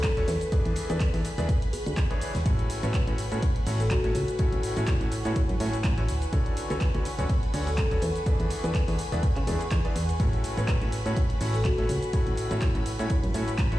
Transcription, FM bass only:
0.17 0.24 D1 medium
0.28 0.37 E2 medium
0.65 0.73 E2 medium
0.90 0.97 E2 medium
1.14 1.21 E2 loud
1.38 1.45 E1 medium
1.86 1.94 D2 loud
2.35 2.42 E1 medium
2.46 2.55 A1 loud
2.83 2.90 A1 loud
3.08 3.15 A1 loud
3.32 3.39 A2 medium
3.67 3.97 A1 medium
4.04 4.11 A2 medium
4.15 4.24 C#2 medium
4.53 4.60 A1 medium
4.77 4.84 A1 loud
5.01 5.08 A1 loud
5.25 5.32 A2 medium
5.49 5.57 F#2 loud
5.60 5.69 A2 loud
5.84 6.10 A1 loud
6.09 6.26 D2 medium
6.33 6.42 D2 loud
6.70 6.78 D2 loud
6.94 7.02 D2 loud
7.19 7.26 D1 medium
7.54 7.84 D2 medium
7.91 7.99 D1 medium
8.02 8.11 E2 medium
8.40 8.47 E2 medium
8.64 8.71 E2 loud
8.88 8.95 E2 loud
9.12 9.20 E1 medium
9.36 9.44 C#3 loud
9.47 9.56 E1 loud
9.71 9.80 E2 loud
9.96 10.13 E2 medium
10.20 10.29 A1 loud
10.57 10.65 A1 loud
10.82 10.89 A1 loud
11.06 11.13 A2 medium
11.41 11.71 A1 medium
11.78 11.86 A2 medium
11.89 11.98 C#2 medium
12.27 12.34 A1 medium
12.51 12.58 A1 loud
12.75 12.82 A1 loud
12.99 13.07 A2 medium
13.24 13.31 F#2 loud
13.34 13.43 A2 loud
13.59 13.79 A1 loud

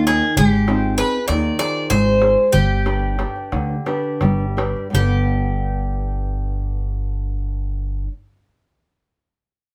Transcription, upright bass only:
0.00 0.20 D#2 loud
0.38 1.01 G#1 medium
1.29 1.50 D#2 medium
1.91 2.35 G#1 loud
2.54 3.23 G1 medium
3.53 3.76 D2 medium
4.22 4.72 G1 medium
4.94 8.07 G1 medium

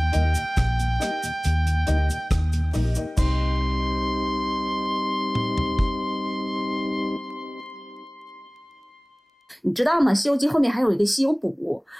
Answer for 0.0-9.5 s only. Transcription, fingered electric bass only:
0.00 0.10 D#2 medium
0.15 0.34 D#2 medium
0.58 0.97 A#1 medium
1.45 1.84 D#2 medium
1.89 2.08 D2 medium
2.31 2.71 D#2 medium
2.75 2.95 A#1 medium
3.18 7.17 C2 medium

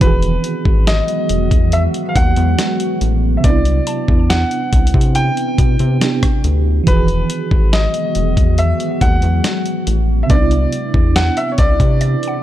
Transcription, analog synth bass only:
0.01 0.37 E1 loud
0.65 1.01 G#1 medium
1.30 1.53 E1 medium
1.51 1.87 E2 loud
2.16 2.34 D#2 loud
2.37 2.55 E2 loud
3.01 3.37 A1 medium
3.44 3.80 C2 loud
4.08 4.44 E2 medium
4.73 4.91 C2 loud
4.94 5.30 C3 loud
5.58 5.76 B2 medium
5.80 5.98 C3 loud
6.44 6.80 D2 medium
6.87 7.23 E1 loud
7.51 7.87 G#1 medium
8.16 8.39 E1 medium
8.37 8.73 E2 loud
9.01 9.19 D#2 loud
9.23 9.41 E2 loud
9.87 10.23 A1 medium
10.30 10.66 C2 loud
10.94 11.30 E2 medium
11.58 11.76 C2 medium
11.80 12.16 C3 loud

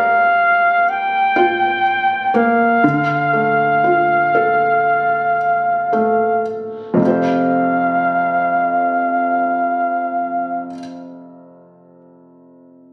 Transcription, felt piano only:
0.00 2.30 A#3 soft
0.00 0.83 F4 soft
0.00 1.31 G4 soft
0.00 1.81 A#4 soft
1.36 2.80 F4 soft
2.34 2.82 A#3 soft
2.84 6.97 D3 soft
3.33 5.35 A3 soft
3.84 5.89 F4 soft
4.35 6.42 A4 soft
5.93 6.97 A3 soft
6.94 10.66 F2 soft
6.94 10.69 C3 soft
6.99 10.72 A3 soft
6.99 10.74 F4 soft
7.05 10.77 G4 soft
7.05 10.80 C5 soft

